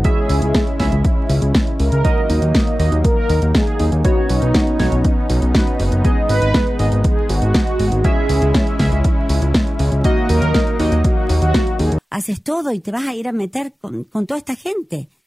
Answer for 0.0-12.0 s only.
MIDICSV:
0, 0, Header, 1, 6, 480
1, 0, Start_track
1, 0, Tempo, 500000
1, 44, Time_signature, 4, 2, 24, 8
1, 11507, End_track
2, 0, Start_track
2, 0, Title_t, "Analog polysynth"
2, 0, Program_c, 0, 90
2, 45, Note_on_c, 0, 68, 108
2, 966, Note_off_c, 0, 68, 0
2, 1724, Note_on_c, 0, 70, 117
2, 2646, Note_off_c, 0, 70, 0
2, 2925, Note_on_c, 0, 70, 115
2, 3371, Note_off_c, 0, 70, 0
2, 3406, Note_on_c, 0, 68, 109
2, 3851, Note_off_c, 0, 68, 0
2, 3886, Note_on_c, 0, 66, 103
2, 4108, Note_off_c, 0, 66, 0
2, 4127, Note_on_c, 0, 63, 97
2, 5527, Note_off_c, 0, 63, 0
2, 5804, Note_on_c, 0, 68, 98
2, 5912, Note_off_c, 0, 68, 0
2, 6043, Note_on_c, 0, 71, 126
2, 6490, Note_off_c, 0, 71, 0
2, 6763, Note_on_c, 0, 68, 104
2, 7003, Note_on_c, 0, 66, 100
2, 7011, Note_off_c, 0, 68, 0
2, 7231, Note_off_c, 0, 66, 0
2, 7243, Note_on_c, 0, 66, 104
2, 7724, Note_on_c, 0, 68, 105
2, 7738, Note_off_c, 0, 66, 0
2, 8645, Note_off_c, 0, 68, 0
2, 9644, Note_on_c, 0, 66, 91
2, 9882, Note_on_c, 0, 70, 118
2, 9891, Note_off_c, 0, 66, 0
2, 10330, Note_off_c, 0, 70, 0
2, 10604, Note_on_c, 0, 66, 96
2, 10953, Note_off_c, 0, 66, 0
2, 10964, Note_on_c, 0, 66, 105
2, 11299, Note_off_c, 0, 66, 0
2, 11324, Note_on_c, 0, 68, 100
2, 11432, Note_off_c, 0, 68, 0
2, 11507, End_track
3, 0, Start_track
3, 0, Title_t, "Analog polysynth"
3, 0, Program_c, 1, 90
3, 44, Note_on_c, 1, 61, 90
3, 44, Note_on_c, 1, 64, 87
3, 44, Note_on_c, 1, 68, 82
3, 44, Note_on_c, 1, 76, 103
3, 735, Note_off_c, 1, 61, 0
3, 735, Note_off_c, 1, 64, 0
3, 735, Note_off_c, 1, 68, 0
3, 735, Note_off_c, 1, 76, 0
3, 763, Note_on_c, 1, 61, 88
3, 763, Note_on_c, 1, 64, 81
3, 763, Note_on_c, 1, 68, 81
3, 763, Note_on_c, 1, 76, 91
3, 930, Note_off_c, 1, 61, 0
3, 930, Note_off_c, 1, 64, 0
3, 930, Note_off_c, 1, 68, 0
3, 930, Note_off_c, 1, 76, 0
3, 1964, Note_on_c, 1, 58, 89
3, 1964, Note_on_c, 1, 63, 89
3, 1964, Note_on_c, 1, 66, 87
3, 1964, Note_on_c, 1, 75, 107
3, 2655, Note_off_c, 1, 58, 0
3, 2655, Note_off_c, 1, 63, 0
3, 2655, Note_off_c, 1, 66, 0
3, 2655, Note_off_c, 1, 75, 0
3, 2684, Note_on_c, 1, 58, 88
3, 2684, Note_on_c, 1, 63, 74
3, 2684, Note_on_c, 1, 66, 78
3, 2684, Note_on_c, 1, 75, 96
3, 2851, Note_off_c, 1, 58, 0
3, 2851, Note_off_c, 1, 63, 0
3, 2851, Note_off_c, 1, 66, 0
3, 2851, Note_off_c, 1, 75, 0
3, 3883, Note_on_c, 1, 59, 93
3, 3883, Note_on_c, 1, 63, 81
3, 3883, Note_on_c, 1, 66, 87
3, 3883, Note_on_c, 1, 73, 102
3, 4574, Note_off_c, 1, 63, 0
3, 4575, Note_off_c, 1, 59, 0
3, 4575, Note_off_c, 1, 66, 0
3, 4575, Note_off_c, 1, 73, 0
3, 4602, Note_on_c, 1, 63, 79
3, 4602, Note_on_c, 1, 66, 80
3, 4602, Note_on_c, 1, 73, 97
3, 4603, Note_on_c, 1, 59, 84
3, 4770, Note_off_c, 1, 59, 0
3, 4770, Note_off_c, 1, 63, 0
3, 4770, Note_off_c, 1, 66, 0
3, 4770, Note_off_c, 1, 73, 0
3, 5322, Note_on_c, 1, 59, 75
3, 5322, Note_on_c, 1, 66, 70
3, 5323, Note_on_c, 1, 63, 66
3, 5323, Note_on_c, 1, 71, 81
3, 5774, Note_off_c, 1, 59, 0
3, 5774, Note_off_c, 1, 63, 0
3, 5774, Note_off_c, 1, 66, 0
3, 5774, Note_off_c, 1, 71, 0
3, 5802, Note_on_c, 1, 59, 94
3, 5802, Note_on_c, 1, 68, 86
3, 5803, Note_on_c, 1, 63, 88
3, 5803, Note_on_c, 1, 75, 96
3, 6494, Note_off_c, 1, 59, 0
3, 6494, Note_off_c, 1, 68, 0
3, 6494, Note_off_c, 1, 75, 0
3, 6495, Note_off_c, 1, 63, 0
3, 6521, Note_on_c, 1, 63, 80
3, 6522, Note_on_c, 1, 59, 80
3, 6522, Note_on_c, 1, 68, 75
3, 6522, Note_on_c, 1, 75, 96
3, 6689, Note_off_c, 1, 63, 0
3, 6690, Note_off_c, 1, 59, 0
3, 6690, Note_off_c, 1, 68, 0
3, 6690, Note_off_c, 1, 75, 0
3, 7723, Note_on_c, 1, 68, 82
3, 7724, Note_on_c, 1, 61, 93
3, 7724, Note_on_c, 1, 64, 87
3, 7724, Note_on_c, 1, 76, 101
3, 8415, Note_off_c, 1, 61, 0
3, 8415, Note_off_c, 1, 64, 0
3, 8415, Note_off_c, 1, 68, 0
3, 8415, Note_off_c, 1, 76, 0
3, 8444, Note_on_c, 1, 61, 81
3, 8444, Note_on_c, 1, 64, 78
3, 8444, Note_on_c, 1, 68, 79
3, 8444, Note_on_c, 1, 76, 92
3, 8611, Note_off_c, 1, 61, 0
3, 8611, Note_off_c, 1, 64, 0
3, 8611, Note_off_c, 1, 68, 0
3, 8611, Note_off_c, 1, 76, 0
3, 9643, Note_on_c, 1, 63, 80
3, 9643, Note_on_c, 1, 66, 85
3, 9644, Note_on_c, 1, 58, 94
3, 9644, Note_on_c, 1, 75, 105
3, 10335, Note_off_c, 1, 58, 0
3, 10335, Note_off_c, 1, 63, 0
3, 10335, Note_off_c, 1, 66, 0
3, 10335, Note_off_c, 1, 75, 0
3, 10362, Note_on_c, 1, 63, 80
3, 10363, Note_on_c, 1, 58, 84
3, 10363, Note_on_c, 1, 66, 79
3, 10363, Note_on_c, 1, 75, 92
3, 10530, Note_off_c, 1, 58, 0
3, 10530, Note_off_c, 1, 63, 0
3, 10530, Note_off_c, 1, 66, 0
3, 10530, Note_off_c, 1, 75, 0
3, 11507, End_track
4, 0, Start_track
4, 0, Title_t, "Analog synth pad"
4, 0, Program_c, 2, 89
4, 0, Note_on_c, 2, 56, 79
4, 44, Note_on_c, 2, 64, 83
4, 45, Note_on_c, 2, 61, 70
4, 1926, Note_off_c, 2, 56, 0
4, 1945, Note_off_c, 2, 61, 0
4, 1945, Note_off_c, 2, 64, 0
4, 1964, Note_on_c, 2, 54, 72
4, 1964, Note_on_c, 2, 58, 70
4, 1964, Note_on_c, 2, 63, 86
4, 3865, Note_off_c, 2, 54, 0
4, 3865, Note_off_c, 2, 58, 0
4, 3883, Note_on_c, 2, 59, 74
4, 3884, Note_on_c, 2, 61, 68
4, 5785, Note_off_c, 2, 61, 0
4, 5804, Note_on_c, 2, 56, 74
4, 7685, Note_off_c, 2, 59, 0
4, 7686, Note_off_c, 2, 63, 0
4, 7724, Note_on_c, 2, 61, 69
4, 7724, Note_on_c, 2, 64, 83
4, 9606, Note_off_c, 2, 56, 0
4, 9625, Note_off_c, 2, 61, 0
4, 9625, Note_off_c, 2, 64, 0
4, 9643, Note_on_c, 2, 54, 72
4, 9643, Note_on_c, 2, 58, 71
4, 9643, Note_on_c, 2, 63, 86
4, 11507, Note_off_c, 2, 54, 0
4, 11507, Note_off_c, 2, 58, 0
4, 11507, Note_off_c, 2, 63, 0
4, 11507, End_track
5, 0, Start_track
5, 0, Title_t, "Analog synth bass"
5, 0, Program_c, 3, 38
5, 285, Note_on_c, 3, 37, 96
5, 389, Note_off_c, 3, 37, 0
5, 404, Note_on_c, 3, 37, 84
5, 509, Note_off_c, 3, 37, 0
5, 765, Note_on_c, 3, 37, 90
5, 869, Note_off_c, 3, 37, 0
5, 885, Note_on_c, 3, 37, 82
5, 989, Note_off_c, 3, 37, 0
5, 1244, Note_on_c, 3, 37, 97
5, 1349, Note_off_c, 3, 37, 0
5, 1364, Note_on_c, 3, 37, 87
5, 1469, Note_off_c, 3, 37, 0
5, 1724, Note_on_c, 3, 37, 95
5, 1829, Note_off_c, 3, 37, 0
5, 1844, Note_on_c, 3, 37, 82
5, 1949, Note_off_c, 3, 37, 0
5, 2204, Note_on_c, 3, 39, 94
5, 2309, Note_off_c, 3, 39, 0
5, 2324, Note_on_c, 3, 39, 81
5, 2429, Note_off_c, 3, 39, 0
5, 2683, Note_on_c, 3, 39, 94
5, 2788, Note_off_c, 3, 39, 0
5, 2804, Note_on_c, 3, 39, 85
5, 2909, Note_off_c, 3, 39, 0
5, 3164, Note_on_c, 3, 39, 99
5, 3269, Note_off_c, 3, 39, 0
5, 3285, Note_on_c, 3, 39, 81
5, 3389, Note_off_c, 3, 39, 0
5, 3645, Note_on_c, 3, 39, 97
5, 3749, Note_off_c, 3, 39, 0
5, 3764, Note_on_c, 3, 39, 79
5, 3869, Note_off_c, 3, 39, 0
5, 4125, Note_on_c, 3, 35, 95
5, 4229, Note_off_c, 3, 35, 0
5, 4245, Note_on_c, 3, 35, 80
5, 4349, Note_off_c, 3, 35, 0
5, 4605, Note_on_c, 3, 35, 94
5, 4709, Note_off_c, 3, 35, 0
5, 4724, Note_on_c, 3, 35, 81
5, 4829, Note_off_c, 3, 35, 0
5, 5084, Note_on_c, 3, 35, 94
5, 5189, Note_off_c, 3, 35, 0
5, 5204, Note_on_c, 3, 35, 88
5, 5309, Note_off_c, 3, 35, 0
5, 5564, Note_on_c, 3, 30, 90
5, 5669, Note_off_c, 3, 30, 0
5, 5683, Note_on_c, 3, 30, 81
5, 5788, Note_off_c, 3, 30, 0
5, 6044, Note_on_c, 3, 32, 98
5, 6149, Note_off_c, 3, 32, 0
5, 6162, Note_on_c, 3, 32, 82
5, 6268, Note_off_c, 3, 32, 0
5, 6523, Note_on_c, 3, 32, 93
5, 6629, Note_off_c, 3, 32, 0
5, 6644, Note_on_c, 3, 32, 82
5, 6749, Note_off_c, 3, 32, 0
5, 7003, Note_on_c, 3, 32, 96
5, 7108, Note_off_c, 3, 32, 0
5, 7124, Note_on_c, 3, 32, 85
5, 7229, Note_off_c, 3, 32, 0
5, 7484, Note_on_c, 3, 32, 93
5, 7589, Note_off_c, 3, 32, 0
5, 7603, Note_on_c, 3, 32, 81
5, 7709, Note_off_c, 3, 32, 0
5, 7964, Note_on_c, 3, 37, 92
5, 8069, Note_off_c, 3, 37, 0
5, 8085, Note_on_c, 3, 37, 84
5, 8189, Note_off_c, 3, 37, 0
5, 8444, Note_on_c, 3, 37, 97
5, 8549, Note_off_c, 3, 37, 0
5, 8564, Note_on_c, 3, 37, 83
5, 8669, Note_off_c, 3, 37, 0
5, 8923, Note_on_c, 3, 37, 96
5, 9029, Note_off_c, 3, 37, 0
5, 9043, Note_on_c, 3, 37, 84
5, 9148, Note_off_c, 3, 37, 0
5, 9404, Note_on_c, 3, 37, 100
5, 9509, Note_off_c, 3, 37, 0
5, 9525, Note_on_c, 3, 37, 76
5, 9629, Note_off_c, 3, 37, 0
5, 9885, Note_on_c, 3, 39, 99
5, 9989, Note_off_c, 3, 39, 0
5, 10005, Note_on_c, 3, 39, 78
5, 10109, Note_off_c, 3, 39, 0
5, 10363, Note_on_c, 3, 39, 92
5, 10468, Note_off_c, 3, 39, 0
5, 10483, Note_on_c, 3, 39, 83
5, 10588, Note_off_c, 3, 39, 0
5, 10843, Note_on_c, 3, 39, 96
5, 10949, Note_off_c, 3, 39, 0
5, 10963, Note_on_c, 3, 39, 83
5, 11069, Note_off_c, 3, 39, 0
5, 11323, Note_on_c, 3, 39, 98
5, 11428, Note_off_c, 3, 39, 0
5, 11443, Note_on_c, 3, 39, 85
5, 11507, Note_off_c, 3, 39, 0
5, 11507, End_track
6, 0, Start_track
6, 0, Title_t, "Drums"
6, 42, Note_on_c, 9, 42, 81
6, 44, Note_on_c, 9, 36, 124
6, 138, Note_off_c, 9, 42, 0
6, 140, Note_off_c, 9, 36, 0
6, 282, Note_on_c, 9, 46, 99
6, 378, Note_off_c, 9, 46, 0
6, 403, Note_on_c, 9, 42, 54
6, 499, Note_off_c, 9, 42, 0
6, 523, Note_on_c, 9, 38, 111
6, 523, Note_on_c, 9, 42, 76
6, 524, Note_on_c, 9, 36, 117
6, 619, Note_off_c, 9, 38, 0
6, 619, Note_off_c, 9, 42, 0
6, 620, Note_off_c, 9, 36, 0
6, 643, Note_on_c, 9, 42, 36
6, 739, Note_off_c, 9, 42, 0
6, 764, Note_on_c, 9, 36, 57
6, 764, Note_on_c, 9, 38, 64
6, 764, Note_on_c, 9, 46, 91
6, 860, Note_off_c, 9, 36, 0
6, 860, Note_off_c, 9, 38, 0
6, 860, Note_off_c, 9, 46, 0
6, 884, Note_on_c, 9, 42, 50
6, 980, Note_off_c, 9, 42, 0
6, 1004, Note_on_c, 9, 36, 115
6, 1004, Note_on_c, 9, 42, 80
6, 1100, Note_off_c, 9, 36, 0
6, 1100, Note_off_c, 9, 42, 0
6, 1244, Note_on_c, 9, 46, 96
6, 1340, Note_off_c, 9, 46, 0
6, 1363, Note_on_c, 9, 42, 52
6, 1459, Note_off_c, 9, 42, 0
6, 1483, Note_on_c, 9, 38, 126
6, 1483, Note_on_c, 9, 42, 75
6, 1484, Note_on_c, 9, 36, 120
6, 1579, Note_off_c, 9, 38, 0
6, 1579, Note_off_c, 9, 42, 0
6, 1580, Note_off_c, 9, 36, 0
6, 1603, Note_on_c, 9, 42, 37
6, 1699, Note_off_c, 9, 42, 0
6, 1723, Note_on_c, 9, 46, 84
6, 1819, Note_off_c, 9, 46, 0
6, 1843, Note_on_c, 9, 42, 49
6, 1939, Note_off_c, 9, 42, 0
6, 1963, Note_on_c, 9, 42, 79
6, 1964, Note_on_c, 9, 36, 123
6, 2059, Note_off_c, 9, 42, 0
6, 2060, Note_off_c, 9, 36, 0
6, 2204, Note_on_c, 9, 46, 101
6, 2300, Note_off_c, 9, 46, 0
6, 2324, Note_on_c, 9, 42, 53
6, 2420, Note_off_c, 9, 42, 0
6, 2444, Note_on_c, 9, 36, 117
6, 2444, Note_on_c, 9, 38, 124
6, 2444, Note_on_c, 9, 42, 72
6, 2540, Note_off_c, 9, 36, 0
6, 2540, Note_off_c, 9, 38, 0
6, 2540, Note_off_c, 9, 42, 0
6, 2565, Note_on_c, 9, 42, 36
6, 2661, Note_off_c, 9, 42, 0
6, 2684, Note_on_c, 9, 46, 89
6, 2780, Note_off_c, 9, 46, 0
6, 2805, Note_on_c, 9, 42, 51
6, 2901, Note_off_c, 9, 42, 0
6, 2924, Note_on_c, 9, 36, 124
6, 2924, Note_on_c, 9, 42, 77
6, 3020, Note_off_c, 9, 36, 0
6, 3020, Note_off_c, 9, 42, 0
6, 3163, Note_on_c, 9, 46, 92
6, 3259, Note_off_c, 9, 46, 0
6, 3283, Note_on_c, 9, 42, 49
6, 3379, Note_off_c, 9, 42, 0
6, 3404, Note_on_c, 9, 36, 123
6, 3404, Note_on_c, 9, 38, 126
6, 3404, Note_on_c, 9, 42, 78
6, 3500, Note_off_c, 9, 36, 0
6, 3500, Note_off_c, 9, 38, 0
6, 3500, Note_off_c, 9, 42, 0
6, 3523, Note_on_c, 9, 42, 37
6, 3619, Note_off_c, 9, 42, 0
6, 3642, Note_on_c, 9, 46, 86
6, 3738, Note_off_c, 9, 46, 0
6, 3764, Note_on_c, 9, 42, 49
6, 3860, Note_off_c, 9, 42, 0
6, 3883, Note_on_c, 9, 42, 78
6, 3884, Note_on_c, 9, 36, 124
6, 3979, Note_off_c, 9, 42, 0
6, 3980, Note_off_c, 9, 36, 0
6, 4123, Note_on_c, 9, 46, 102
6, 4219, Note_off_c, 9, 46, 0
6, 4243, Note_on_c, 9, 42, 49
6, 4339, Note_off_c, 9, 42, 0
6, 4363, Note_on_c, 9, 38, 122
6, 4363, Note_on_c, 9, 42, 72
6, 4364, Note_on_c, 9, 36, 122
6, 4459, Note_off_c, 9, 38, 0
6, 4459, Note_off_c, 9, 42, 0
6, 4460, Note_off_c, 9, 36, 0
6, 4484, Note_on_c, 9, 42, 36
6, 4580, Note_off_c, 9, 42, 0
6, 4604, Note_on_c, 9, 36, 58
6, 4604, Note_on_c, 9, 38, 67
6, 4604, Note_on_c, 9, 46, 89
6, 4700, Note_off_c, 9, 36, 0
6, 4700, Note_off_c, 9, 38, 0
6, 4700, Note_off_c, 9, 46, 0
6, 4724, Note_on_c, 9, 42, 50
6, 4820, Note_off_c, 9, 42, 0
6, 4843, Note_on_c, 9, 42, 75
6, 4844, Note_on_c, 9, 36, 120
6, 4939, Note_off_c, 9, 42, 0
6, 4940, Note_off_c, 9, 36, 0
6, 5084, Note_on_c, 9, 46, 98
6, 5180, Note_off_c, 9, 46, 0
6, 5204, Note_on_c, 9, 42, 50
6, 5300, Note_off_c, 9, 42, 0
6, 5324, Note_on_c, 9, 36, 119
6, 5324, Note_on_c, 9, 38, 123
6, 5324, Note_on_c, 9, 42, 75
6, 5420, Note_off_c, 9, 36, 0
6, 5420, Note_off_c, 9, 38, 0
6, 5420, Note_off_c, 9, 42, 0
6, 5444, Note_on_c, 9, 42, 33
6, 5540, Note_off_c, 9, 42, 0
6, 5563, Note_on_c, 9, 46, 83
6, 5659, Note_off_c, 9, 46, 0
6, 5683, Note_on_c, 9, 42, 47
6, 5779, Note_off_c, 9, 42, 0
6, 5803, Note_on_c, 9, 42, 75
6, 5804, Note_on_c, 9, 36, 120
6, 5899, Note_off_c, 9, 42, 0
6, 5900, Note_off_c, 9, 36, 0
6, 6042, Note_on_c, 9, 46, 101
6, 6138, Note_off_c, 9, 46, 0
6, 6162, Note_on_c, 9, 42, 50
6, 6258, Note_off_c, 9, 42, 0
6, 6282, Note_on_c, 9, 38, 114
6, 6282, Note_on_c, 9, 42, 72
6, 6284, Note_on_c, 9, 36, 113
6, 6378, Note_off_c, 9, 38, 0
6, 6378, Note_off_c, 9, 42, 0
6, 6380, Note_off_c, 9, 36, 0
6, 6402, Note_on_c, 9, 42, 33
6, 6498, Note_off_c, 9, 42, 0
6, 6521, Note_on_c, 9, 46, 94
6, 6617, Note_off_c, 9, 46, 0
6, 6642, Note_on_c, 9, 42, 49
6, 6738, Note_off_c, 9, 42, 0
6, 6762, Note_on_c, 9, 42, 76
6, 6764, Note_on_c, 9, 36, 115
6, 6858, Note_off_c, 9, 42, 0
6, 6860, Note_off_c, 9, 36, 0
6, 7002, Note_on_c, 9, 46, 98
6, 7098, Note_off_c, 9, 46, 0
6, 7122, Note_on_c, 9, 42, 51
6, 7218, Note_off_c, 9, 42, 0
6, 7242, Note_on_c, 9, 38, 120
6, 7242, Note_on_c, 9, 42, 77
6, 7244, Note_on_c, 9, 36, 114
6, 7338, Note_off_c, 9, 38, 0
6, 7338, Note_off_c, 9, 42, 0
6, 7340, Note_off_c, 9, 36, 0
6, 7363, Note_on_c, 9, 42, 36
6, 7459, Note_off_c, 9, 42, 0
6, 7483, Note_on_c, 9, 46, 86
6, 7579, Note_off_c, 9, 46, 0
6, 7602, Note_on_c, 9, 42, 50
6, 7698, Note_off_c, 9, 42, 0
6, 7722, Note_on_c, 9, 42, 80
6, 7724, Note_on_c, 9, 36, 111
6, 7818, Note_off_c, 9, 42, 0
6, 7820, Note_off_c, 9, 36, 0
6, 7962, Note_on_c, 9, 46, 108
6, 8058, Note_off_c, 9, 46, 0
6, 8083, Note_on_c, 9, 42, 53
6, 8179, Note_off_c, 9, 42, 0
6, 8203, Note_on_c, 9, 38, 107
6, 8203, Note_on_c, 9, 42, 76
6, 8204, Note_on_c, 9, 36, 110
6, 8299, Note_off_c, 9, 38, 0
6, 8299, Note_off_c, 9, 42, 0
6, 8300, Note_off_c, 9, 36, 0
6, 8323, Note_on_c, 9, 42, 36
6, 8419, Note_off_c, 9, 42, 0
6, 8442, Note_on_c, 9, 38, 60
6, 8442, Note_on_c, 9, 46, 98
6, 8444, Note_on_c, 9, 36, 58
6, 8538, Note_off_c, 9, 38, 0
6, 8538, Note_off_c, 9, 46, 0
6, 8540, Note_off_c, 9, 36, 0
6, 8562, Note_on_c, 9, 42, 50
6, 8658, Note_off_c, 9, 42, 0
6, 8682, Note_on_c, 9, 42, 76
6, 8684, Note_on_c, 9, 36, 111
6, 8778, Note_off_c, 9, 42, 0
6, 8780, Note_off_c, 9, 36, 0
6, 8922, Note_on_c, 9, 46, 104
6, 9018, Note_off_c, 9, 46, 0
6, 9043, Note_on_c, 9, 42, 48
6, 9139, Note_off_c, 9, 42, 0
6, 9162, Note_on_c, 9, 38, 120
6, 9162, Note_on_c, 9, 42, 78
6, 9164, Note_on_c, 9, 36, 111
6, 9258, Note_off_c, 9, 38, 0
6, 9258, Note_off_c, 9, 42, 0
6, 9260, Note_off_c, 9, 36, 0
6, 9283, Note_on_c, 9, 42, 38
6, 9379, Note_off_c, 9, 42, 0
6, 9401, Note_on_c, 9, 46, 88
6, 9497, Note_off_c, 9, 46, 0
6, 9522, Note_on_c, 9, 42, 50
6, 9618, Note_off_c, 9, 42, 0
6, 9642, Note_on_c, 9, 42, 85
6, 9644, Note_on_c, 9, 36, 106
6, 9738, Note_off_c, 9, 42, 0
6, 9740, Note_off_c, 9, 36, 0
6, 9881, Note_on_c, 9, 46, 114
6, 9977, Note_off_c, 9, 46, 0
6, 10003, Note_on_c, 9, 42, 54
6, 10099, Note_off_c, 9, 42, 0
6, 10122, Note_on_c, 9, 38, 100
6, 10122, Note_on_c, 9, 42, 77
6, 10124, Note_on_c, 9, 36, 106
6, 10218, Note_off_c, 9, 38, 0
6, 10218, Note_off_c, 9, 42, 0
6, 10220, Note_off_c, 9, 36, 0
6, 10243, Note_on_c, 9, 42, 36
6, 10339, Note_off_c, 9, 42, 0
6, 10363, Note_on_c, 9, 46, 96
6, 10459, Note_off_c, 9, 46, 0
6, 10483, Note_on_c, 9, 42, 56
6, 10579, Note_off_c, 9, 42, 0
6, 10602, Note_on_c, 9, 42, 82
6, 10603, Note_on_c, 9, 36, 112
6, 10698, Note_off_c, 9, 42, 0
6, 10699, Note_off_c, 9, 36, 0
6, 10842, Note_on_c, 9, 46, 101
6, 10938, Note_off_c, 9, 46, 0
6, 10962, Note_on_c, 9, 42, 52
6, 11058, Note_off_c, 9, 42, 0
6, 11082, Note_on_c, 9, 38, 113
6, 11082, Note_on_c, 9, 42, 80
6, 11083, Note_on_c, 9, 36, 110
6, 11178, Note_off_c, 9, 38, 0
6, 11178, Note_off_c, 9, 42, 0
6, 11179, Note_off_c, 9, 36, 0
6, 11202, Note_on_c, 9, 42, 37
6, 11298, Note_off_c, 9, 42, 0
6, 11322, Note_on_c, 9, 46, 93
6, 11418, Note_off_c, 9, 46, 0
6, 11442, Note_on_c, 9, 42, 50
6, 11507, Note_off_c, 9, 42, 0
6, 11507, End_track
0, 0, End_of_file